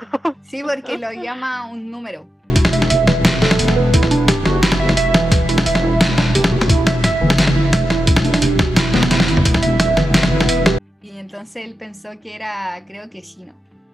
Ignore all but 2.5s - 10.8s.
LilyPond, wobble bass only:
\new Staff \with { instrumentName = "Wobble bass" } { \clef bass \time 4/4 \key e \minor \tempo 4 = 174 e,,4 e,,2 e,,4 | e,,4. fis,,4. e,,4~ | e,,4 e,,2 e,,4 | e,,4. fis,,4. e,,4~ |
e,,4 e,,4. e,,4 g,,8 | e,,4. fis,,4. e,,4 | }